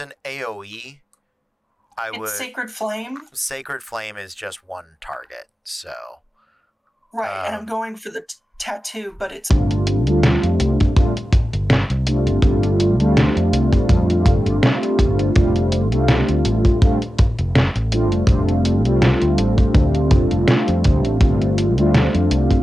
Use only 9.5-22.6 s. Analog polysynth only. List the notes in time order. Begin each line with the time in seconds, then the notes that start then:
9.50 G3 A3 C4 D4 F4
10.06 G3 A3 C4 D4 F4
10.96 G3 A3 C4 D4 F4
12.05 G3 A3 C4 D4 F4
12.42 G3 A3 C4 D4 F4
12.98 G3 A3 C4 D4 F4
15.35 G3 A3 C4 D4 F4
15.91 G3 A3 C4 D4 F4
16.82 G3 A3 C4 D4 F4
17.91 G3 A3 C4 D4 F4
18.28 G3 A3 C4 D4 F4
18.84 G3 A3 C4 D4 F4
21.20 G3 A3 C4 D4 F4
21.76 G3 A3 C4 D4 F4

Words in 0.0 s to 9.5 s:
an AOE, I It's would. Sacred Flame. Sacred Flame is just one target, so Right, and I'm Um, going for the t- tattoo, but it's